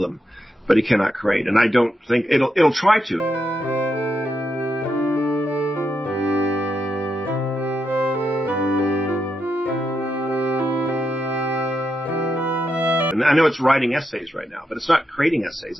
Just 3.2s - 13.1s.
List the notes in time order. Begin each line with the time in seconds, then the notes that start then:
Already playing: B2 E3 E4 G4 C5 G5
3.34 B4
3.60 C3 C4 E4 G4 C5
3.65 E4 G5
3.95 A4
4.25 E4 G4 G5
4.56 G4
4.82 D3 A3 D4 F4
4.86 F4 D5
5.16 A4
5.45 D4 A4 D5
5.76 C4 F4
6.05 G2 B3 D4 G4 D5
7.25 C3 C4 E4 E5
7.57 G4
7.87 C4 C5 E5
8.17 A4
8.45 G2 B3 D4 B4 D5
8.78 G4
9.08 F4
9.39 F4
9.66 C3 C4 E4 E5
9.98 G4
10.28 C4 G4 E5
10.59 E4
10.86 C4 E4 G4 E5
12.05 E3 B3 E4 G4 E5
12.39 B4
12.68 B3 E5
13.00 D5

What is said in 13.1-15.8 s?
And I know it's writing essays right now, but it's not creating essays.